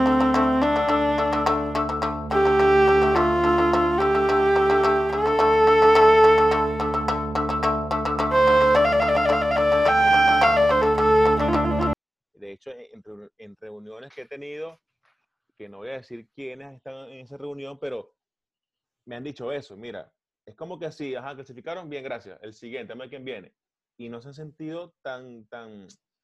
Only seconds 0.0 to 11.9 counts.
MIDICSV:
0, 0, Header, 1, 4, 480
1, 0, Start_track
1, 0, Tempo, 559180
1, 782, Time_signature, 4, 2, 24, 8
1, 10242, End_track
2, 0, Start_track
2, 0, Title_t, "Horsehead fiddle"
2, 0, Program_c, 0, 110
2, 0, Note_on_c, 0, 60, 96
2, 528, Note_on_c, 0, 62, 82
2, 541, Note_off_c, 0, 60, 0
2, 1464, Note_off_c, 0, 62, 0
2, 1988, Note_on_c, 0, 67, 94
2, 2704, Note_on_c, 0, 65, 91
2, 2717, Note_off_c, 0, 67, 0
2, 3419, Note_on_c, 0, 67, 90
2, 3432, Note_off_c, 0, 65, 0
2, 4377, Note_on_c, 0, 69, 94
2, 4390, Note_off_c, 0, 67, 0
2, 6199, Note_off_c, 0, 69, 0
2, 7143, Note_on_c, 0, 72, 90
2, 7516, Note_on_c, 0, 74, 75
2, 7529, Note_off_c, 0, 72, 0
2, 7594, Note_on_c, 0, 77, 78
2, 7607, Note_off_c, 0, 74, 0
2, 7662, Note_on_c, 0, 74, 67
2, 7675, Note_off_c, 0, 77, 0
2, 7725, Note_on_c, 0, 77, 75
2, 7738, Note_off_c, 0, 74, 0
2, 7803, Note_on_c, 0, 74, 81
2, 7815, Note_off_c, 0, 77, 0
2, 7866, Note_on_c, 0, 77, 77
2, 7879, Note_off_c, 0, 74, 0
2, 7943, Note_on_c, 0, 74, 74
2, 7956, Note_off_c, 0, 77, 0
2, 8004, Note_on_c, 0, 77, 70
2, 8017, Note_off_c, 0, 74, 0
2, 8081, Note_on_c, 0, 74, 67
2, 8094, Note_off_c, 0, 77, 0
2, 8163, Note_on_c, 0, 77, 81
2, 8176, Note_off_c, 0, 74, 0
2, 8210, Note_on_c, 0, 74, 89
2, 8223, Note_off_c, 0, 77, 0
2, 8480, Note_on_c, 0, 79, 107
2, 8493, Note_off_c, 0, 74, 0
2, 8953, Note_on_c, 0, 77, 90
2, 8966, Note_off_c, 0, 79, 0
2, 9071, Note_on_c, 0, 74, 85
2, 9084, Note_off_c, 0, 77, 0
2, 9190, Note_on_c, 0, 72, 79
2, 9203, Note_off_c, 0, 74, 0
2, 9283, Note_on_c, 0, 69, 78
2, 9296, Note_off_c, 0, 72, 0
2, 9416, Note_off_c, 0, 69, 0
2, 9421, Note_on_c, 0, 69, 87
2, 9756, Note_off_c, 0, 69, 0
2, 9783, Note_on_c, 0, 62, 63
2, 9856, Note_on_c, 0, 65, 66
2, 9869, Note_off_c, 0, 62, 0
2, 9919, Note_on_c, 0, 62, 56
2, 9932, Note_off_c, 0, 65, 0
2, 9998, Note_on_c, 0, 65, 53
2, 10010, Note_off_c, 0, 62, 0
2, 10055, Note_on_c, 0, 62, 63
2, 10067, Note_off_c, 0, 65, 0
2, 10124, Note_on_c, 0, 65, 60
2, 10137, Note_off_c, 0, 62, 0
2, 10188, Note_on_c, 0, 62, 62
2, 10201, Note_off_c, 0, 65, 0
2, 10242, Note_off_c, 0, 62, 0
2, 10242, End_track
3, 0, Start_track
3, 0, Title_t, "Shamisen"
3, 0, Program_c, 1, 106
3, 50, Note_on_c, 1, 50, 72
3, 60, Note_on_c, 1, 57, 69
3, 150, Note_off_c, 1, 50, 0
3, 155, Note_off_c, 1, 57, 0
3, 176, Note_on_c, 1, 50, 76
3, 183, Note_on_c, 1, 57, 83
3, 274, Note_off_c, 1, 50, 0
3, 278, Note_off_c, 1, 57, 0
3, 294, Note_on_c, 1, 50, 91
3, 304, Note_on_c, 1, 57, 102
3, 490, Note_off_c, 1, 50, 0
3, 495, Note_off_c, 1, 57, 0
3, 529, Note_on_c, 1, 50, 66
3, 538, Note_on_c, 1, 57, 71
3, 631, Note_off_c, 1, 50, 0
3, 636, Note_off_c, 1, 57, 0
3, 651, Note_on_c, 1, 50, 64
3, 657, Note_on_c, 1, 57, 66
3, 750, Note_off_c, 1, 50, 0
3, 756, Note_off_c, 1, 57, 0
3, 760, Note_on_c, 1, 50, 77
3, 768, Note_on_c, 1, 57, 86
3, 964, Note_off_c, 1, 50, 0
3, 968, Note_off_c, 1, 57, 0
3, 1014, Note_on_c, 1, 50, 62
3, 1018, Note_on_c, 1, 57, 77
3, 1115, Note_off_c, 1, 50, 0
3, 1117, Note_off_c, 1, 57, 0
3, 1138, Note_on_c, 1, 50, 82
3, 1143, Note_on_c, 1, 57, 80
3, 1238, Note_off_c, 1, 50, 0
3, 1240, Note_off_c, 1, 57, 0
3, 1256, Note_on_c, 1, 50, 102
3, 1261, Note_on_c, 1, 57, 127
3, 1454, Note_off_c, 1, 50, 0
3, 1456, Note_off_c, 1, 57, 0
3, 1502, Note_on_c, 1, 50, 88
3, 1506, Note_on_c, 1, 57, 96
3, 1601, Note_off_c, 1, 50, 0
3, 1603, Note_off_c, 1, 57, 0
3, 1622, Note_on_c, 1, 50, 69
3, 1627, Note_on_c, 1, 57, 79
3, 1721, Note_off_c, 1, 50, 0
3, 1724, Note_off_c, 1, 57, 0
3, 1733, Note_on_c, 1, 50, 88
3, 1741, Note_on_c, 1, 57, 105
3, 1933, Note_off_c, 1, 50, 0
3, 1937, Note_off_c, 1, 57, 0
3, 1983, Note_on_c, 1, 50, 72
3, 1989, Note_on_c, 1, 57, 82
3, 2083, Note_off_c, 1, 50, 0
3, 2086, Note_off_c, 1, 57, 0
3, 2107, Note_on_c, 1, 50, 62
3, 2117, Note_on_c, 1, 57, 70
3, 2205, Note_off_c, 1, 50, 0
3, 2210, Note_off_c, 1, 57, 0
3, 2227, Note_on_c, 1, 50, 81
3, 2235, Note_on_c, 1, 57, 81
3, 2422, Note_off_c, 1, 50, 0
3, 2426, Note_off_c, 1, 57, 0
3, 2469, Note_on_c, 1, 50, 66
3, 2478, Note_on_c, 1, 57, 71
3, 2567, Note_off_c, 1, 50, 0
3, 2571, Note_off_c, 1, 57, 0
3, 2590, Note_on_c, 1, 50, 67
3, 2598, Note_on_c, 1, 57, 75
3, 2688, Note_off_c, 1, 50, 0
3, 2692, Note_off_c, 1, 57, 0
3, 2710, Note_on_c, 1, 50, 85
3, 2715, Note_on_c, 1, 57, 87
3, 2904, Note_off_c, 1, 50, 0
3, 2907, Note_off_c, 1, 57, 0
3, 2950, Note_on_c, 1, 50, 65
3, 2958, Note_on_c, 1, 57, 68
3, 3049, Note_off_c, 1, 50, 0
3, 3053, Note_off_c, 1, 57, 0
3, 3075, Note_on_c, 1, 50, 67
3, 3081, Note_on_c, 1, 57, 65
3, 3171, Note_off_c, 1, 50, 0
3, 3174, Note_off_c, 1, 57, 0
3, 3205, Note_on_c, 1, 50, 93
3, 3212, Note_on_c, 1, 57, 94
3, 3393, Note_off_c, 1, 50, 0
3, 3396, Note_off_c, 1, 57, 0
3, 3436, Note_on_c, 1, 50, 74
3, 3447, Note_on_c, 1, 57, 71
3, 3532, Note_off_c, 1, 50, 0
3, 3538, Note_off_c, 1, 57, 0
3, 3560, Note_on_c, 1, 50, 61
3, 3564, Note_on_c, 1, 57, 65
3, 3655, Note_off_c, 1, 50, 0
3, 3657, Note_off_c, 1, 57, 0
3, 3681, Note_on_c, 1, 50, 77
3, 3687, Note_on_c, 1, 57, 87
3, 3871, Note_off_c, 1, 50, 0
3, 3875, Note_off_c, 1, 57, 0
3, 3910, Note_on_c, 1, 50, 59
3, 3916, Note_on_c, 1, 57, 80
3, 4010, Note_off_c, 1, 50, 0
3, 4013, Note_off_c, 1, 57, 0
3, 4032, Note_on_c, 1, 50, 80
3, 4041, Note_on_c, 1, 57, 70
3, 4132, Note_off_c, 1, 50, 0
3, 4134, Note_off_c, 1, 57, 0
3, 4151, Note_on_c, 1, 50, 86
3, 4159, Note_on_c, 1, 57, 112
3, 4347, Note_off_c, 1, 50, 0
3, 4351, Note_off_c, 1, 57, 0
3, 4400, Note_on_c, 1, 50, 59
3, 4406, Note_on_c, 1, 57, 64
3, 4496, Note_off_c, 1, 50, 0
3, 4498, Note_off_c, 1, 57, 0
3, 4512, Note_on_c, 1, 50, 62
3, 4523, Note_on_c, 1, 57, 65
3, 4612, Note_off_c, 1, 50, 0
3, 4618, Note_off_c, 1, 57, 0
3, 4625, Note_on_c, 1, 50, 89
3, 4636, Note_on_c, 1, 57, 92
3, 4825, Note_off_c, 1, 50, 0
3, 4830, Note_off_c, 1, 57, 0
3, 4869, Note_on_c, 1, 50, 68
3, 4878, Note_on_c, 1, 57, 65
3, 4971, Note_off_c, 1, 50, 0
3, 4975, Note_off_c, 1, 57, 0
3, 4997, Note_on_c, 1, 50, 72
3, 5003, Note_on_c, 1, 57, 75
3, 5096, Note_off_c, 1, 50, 0
3, 5097, Note_off_c, 1, 57, 0
3, 5110, Note_on_c, 1, 50, 114
3, 5117, Note_on_c, 1, 57, 114
3, 5308, Note_off_c, 1, 50, 0
3, 5311, Note_off_c, 1, 57, 0
3, 5356, Note_on_c, 1, 50, 79
3, 5361, Note_on_c, 1, 57, 90
3, 5455, Note_off_c, 1, 50, 0
3, 5457, Note_off_c, 1, 57, 0
3, 5476, Note_on_c, 1, 50, 76
3, 5480, Note_on_c, 1, 57, 79
3, 5575, Note_off_c, 1, 50, 0
3, 5577, Note_off_c, 1, 57, 0
3, 5591, Note_on_c, 1, 50, 100
3, 5597, Note_on_c, 1, 57, 97
3, 5789, Note_off_c, 1, 50, 0
3, 5790, Note_off_c, 1, 57, 0
3, 5835, Note_on_c, 1, 50, 88
3, 5843, Note_on_c, 1, 57, 85
3, 5934, Note_off_c, 1, 50, 0
3, 5938, Note_off_c, 1, 57, 0
3, 5955, Note_on_c, 1, 50, 76
3, 5962, Note_on_c, 1, 57, 77
3, 6054, Note_off_c, 1, 50, 0
3, 6058, Note_off_c, 1, 57, 0
3, 6080, Note_on_c, 1, 50, 99
3, 6083, Note_on_c, 1, 57, 108
3, 6272, Note_off_c, 1, 50, 0
3, 6274, Note_off_c, 1, 57, 0
3, 6311, Note_on_c, 1, 50, 81
3, 6316, Note_on_c, 1, 57, 77
3, 6412, Note_off_c, 1, 50, 0
3, 6414, Note_off_c, 1, 57, 0
3, 6429, Note_on_c, 1, 50, 68
3, 6439, Note_on_c, 1, 57, 87
3, 6531, Note_off_c, 1, 50, 0
3, 6536, Note_off_c, 1, 57, 0
3, 6548, Note_on_c, 1, 50, 95
3, 6554, Note_on_c, 1, 57, 109
3, 6746, Note_off_c, 1, 50, 0
3, 6749, Note_off_c, 1, 57, 0
3, 6789, Note_on_c, 1, 50, 84
3, 6794, Note_on_c, 1, 57, 84
3, 6890, Note_off_c, 1, 50, 0
3, 6893, Note_off_c, 1, 57, 0
3, 6912, Note_on_c, 1, 50, 82
3, 6918, Note_on_c, 1, 57, 86
3, 7012, Note_off_c, 1, 50, 0
3, 7015, Note_off_c, 1, 57, 0
3, 7028, Note_on_c, 1, 50, 86
3, 7037, Note_on_c, 1, 57, 99
3, 7225, Note_off_c, 1, 50, 0
3, 7230, Note_off_c, 1, 57, 0
3, 7274, Note_on_c, 1, 50, 71
3, 7278, Note_on_c, 1, 57, 72
3, 7372, Note_off_c, 1, 50, 0
3, 7375, Note_off_c, 1, 57, 0
3, 7388, Note_on_c, 1, 50, 59
3, 7396, Note_on_c, 1, 57, 73
3, 7489, Note_off_c, 1, 50, 0
3, 7493, Note_off_c, 1, 57, 0
3, 7509, Note_on_c, 1, 50, 87
3, 7516, Note_on_c, 1, 57, 88
3, 7705, Note_off_c, 1, 50, 0
3, 7709, Note_off_c, 1, 57, 0
3, 7741, Note_on_c, 1, 50, 73
3, 7746, Note_on_c, 1, 57, 69
3, 7845, Note_off_c, 1, 50, 0
3, 7848, Note_off_c, 1, 57, 0
3, 7856, Note_on_c, 1, 50, 60
3, 7866, Note_on_c, 1, 57, 74
3, 7962, Note_off_c, 1, 50, 0
3, 7967, Note_off_c, 1, 57, 0
3, 7974, Note_on_c, 1, 50, 77
3, 7981, Note_on_c, 1, 57, 85
3, 8176, Note_off_c, 1, 50, 0
3, 8180, Note_off_c, 1, 57, 0
3, 8213, Note_on_c, 1, 50, 61
3, 8222, Note_on_c, 1, 57, 66
3, 8320, Note_off_c, 1, 50, 0
3, 8325, Note_off_c, 1, 57, 0
3, 8342, Note_on_c, 1, 50, 64
3, 8348, Note_on_c, 1, 57, 62
3, 8444, Note_off_c, 1, 50, 0
3, 8447, Note_off_c, 1, 57, 0
3, 8459, Note_on_c, 1, 50, 80
3, 8465, Note_on_c, 1, 57, 96
3, 8658, Note_off_c, 1, 50, 0
3, 8661, Note_off_c, 1, 57, 0
3, 8697, Note_on_c, 1, 50, 67
3, 8706, Note_on_c, 1, 57, 71
3, 8801, Note_off_c, 1, 50, 0
3, 8805, Note_off_c, 1, 57, 0
3, 8822, Note_on_c, 1, 50, 65
3, 8832, Note_on_c, 1, 57, 71
3, 8923, Note_off_c, 1, 50, 0
3, 8928, Note_off_c, 1, 57, 0
3, 8939, Note_on_c, 1, 50, 94
3, 8944, Note_on_c, 1, 57, 102
3, 9136, Note_off_c, 1, 50, 0
3, 9139, Note_off_c, 1, 57, 0
3, 9180, Note_on_c, 1, 50, 66
3, 9188, Note_on_c, 1, 57, 69
3, 9280, Note_off_c, 1, 50, 0
3, 9284, Note_off_c, 1, 57, 0
3, 9295, Note_on_c, 1, 50, 63
3, 9302, Note_on_c, 1, 57, 62
3, 9398, Note_off_c, 1, 50, 0
3, 9401, Note_off_c, 1, 57, 0
3, 9425, Note_on_c, 1, 50, 85
3, 9431, Note_on_c, 1, 57, 78
3, 9618, Note_off_c, 1, 50, 0
3, 9619, Note_off_c, 1, 57, 0
3, 9661, Note_on_c, 1, 50, 70
3, 9669, Note_on_c, 1, 57, 80
3, 9759, Note_off_c, 1, 50, 0
3, 9763, Note_off_c, 1, 57, 0
3, 9781, Note_on_c, 1, 50, 65
3, 9789, Note_on_c, 1, 57, 72
3, 9879, Note_off_c, 1, 50, 0
3, 9882, Note_off_c, 1, 57, 0
3, 9898, Note_on_c, 1, 50, 74
3, 9909, Note_on_c, 1, 57, 88
3, 10092, Note_off_c, 1, 50, 0
3, 10097, Note_off_c, 1, 57, 0
3, 10139, Note_on_c, 1, 50, 63
3, 10150, Note_on_c, 1, 57, 70
3, 10236, Note_off_c, 1, 50, 0
3, 10242, Note_off_c, 1, 57, 0
3, 10242, End_track
4, 0, Start_track
4, 0, Title_t, "Double bass"
4, 0, Program_c, 2, 43
4, 0, Note_on_c, 2, 38, 69
4, 781, Note_off_c, 2, 38, 0
4, 786, Note_on_c, 2, 38, 73
4, 4633, Note_off_c, 2, 38, 0
4, 4638, Note_on_c, 2, 38, 72
4, 8470, Note_off_c, 2, 38, 0
4, 8475, Note_on_c, 2, 38, 78
4, 10242, Note_off_c, 2, 38, 0
4, 10242, End_track
0, 0, End_of_file